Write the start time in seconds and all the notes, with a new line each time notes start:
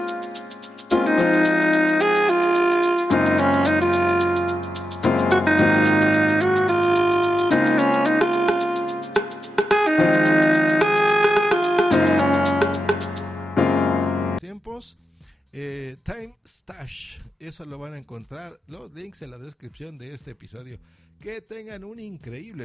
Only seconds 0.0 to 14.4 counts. Already playing: G#3 A#3 C4 C#4 F4
0.08 shaker
0.23 shaker
0.35 shaker
0.51 shaker
0.63 shaker
0.78 shaker
0.91 G#3 A#3 C4 C#4 F4, shaker
1.06 D#4, shaker
1.17 F3 G#3 C4 D#4 F4, shaker
1.33 shaker
1.45 shaker
1.61 shaker
1.73 shaker
1.88 shaker
2.00 G#4, shaker
2.16 shaker
2.28 F4, shaker
2.42 shaker
2.55 shaker
2.71 shaker
2.83 shaker
2.98 shaker
3.05 F4
3.10 F#2 C#3 G#3 A#3 C4 D#4 F4, shaker
3.26 shaker
3.38 C#4, shaker
3.53 shaker
3.65 D#4, shaker
3.81 F4, shaker
3.93 shaker
4.08 shaker
4.21 shaker
4.36 shaker
4.48 shaker
4.63 shaker
4.75 shaker
4.91 shaker
5.03 F#2 C#3 G#3 A#3 C4 F4, shaker
5.19 shaker
5.31 F#4, shaker
5.46 D#4, shaker
5.58 G#2 D#3 F#3 A#3 C4 F4, shaker
5.73 shaker
5.85 shaker
6.01 shaker
6.13 shaker
6.29 shaker
6.41 F#4, shaker
6.56 shaker
6.68 F4, shaker
6.83 shaker
6.95 shaker
7.11 shaker
7.23 shaker
7.38 shaker
7.50 C#3 G#3 A#3 C4 D#4 F4, shaker
7.66 shaker
7.79 C#4, shaker
7.93 shaker
8.05 D#4, shaker
8.21 F4, cross-stick, shaker
8.33 shaker
8.48 cross-stick, shaker
8.60 shaker
8.76 shaker
8.88 shaker
9.03 shaker
9.15 cross-stick, shaker
9.31 shaker
9.43 shaker
9.58 cross-stick, shaker
9.71 G#4, cross-stick, shaker
9.86 D#4, shaker
9.98 D#3 F3 F#3 C4 F4, shaker
10.06 G#3
10.14 shaker
10.25 shaker
10.42 shaker
10.54 shaker
10.69 shaker
10.81 G#4, cross-stick, shaker
10.96 shaker
11.09 shaker
11.23 cross-stick, shaker
11.36 cross-stick, shaker
11.51 F4, cross-stick, shaker
11.63 shaker
11.79 cross-stick, shaker
11.90 F#2 C#3 G#3 A#3 D#4 F4 C5, shaker
12.06 shaker
12.19 C#4, shaker
12.34 shaker
12.46 shaker
12.62 cross-stick, shaker
12.74 shaker
12.89 cross-stick, shaker
13.01 shaker
13.16 shaker
13.57 F#2 C#3 G#3 A#3 C4 F4